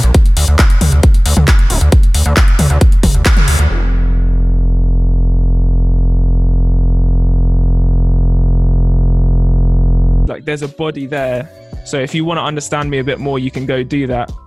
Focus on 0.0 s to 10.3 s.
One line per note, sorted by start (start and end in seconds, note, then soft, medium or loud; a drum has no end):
0.03 0.11 A#1 medium
0.03 closed hi-hat soft
0.14 kick loud
0.14 closed hi-hat medium
0.26 closed hi-hat soft
0.37 0.45 D2 medium
0.37 open hi-hat loud
0.48 0.56 D2 medium
0.48 closed hi-hat soft
0.59 kick loud
0.59 clap loud
0.59 closed hi-hat medium
0.70 closed hi-hat soft
0.81 0.89 D2 medium
0.81 open hi-hat medium
0.81 mid tom medium
0.92 1.00 D2 medium
0.92 closed hi-hat soft
1.03 kick loud
1.03 closed hi-hat medium
1.14 closed hi-hat soft
1.26 1.34 D2 medium
1.26 open hi-hat loud
1.37 1.45 D2 medium
1.37 closed hi-hat soft
1.37 mid tom medium
1.48 kick loud
1.48 clap loud
1.48 closed hi-hat medium
1.59 closed hi-hat soft
1.70 1.78 D1 medium
1.70 open hi-hat medium
1.81 1.89 D2 medium
1.81 closed hi-hat soft
1.92 kick loud
1.92 closed hi-hat loud
2.03 closed hi-hat soft
2.14 2.22 D2 loud
2.14 open hi-hat loud
2.26 2.34 D2 medium
2.37 kick loud
2.37 clap loud
2.37 closed hi-hat medium
2.48 closed hi-hat soft
2.59 2.67 D2 medium
2.59 open hi-hat medium
2.59 mid tom medium
2.70 2.78 D2 medium
2.70 closed hi-hat soft
2.81 kick loud
2.81 closed hi-hat loud
2.92 closed hi-hat soft
3.03 3.11 D1 loud
3.03 kick medium
3.03 open hi-hat loud
3.03 mid tom medium
3.14 3.23 D2 medium
3.14 closed hi-hat soft
3.26 kick loud
3.26 clap loud
3.26 closed hi-hat medium
3.37 closed hi-hat soft
3.37 mid tom medium
3.48 3.56 D2 medium
3.48 open hi-hat medium
3.59 3.67 D2 medium
3.59 closed hi-hat soft
3.70 10.27 F1 medium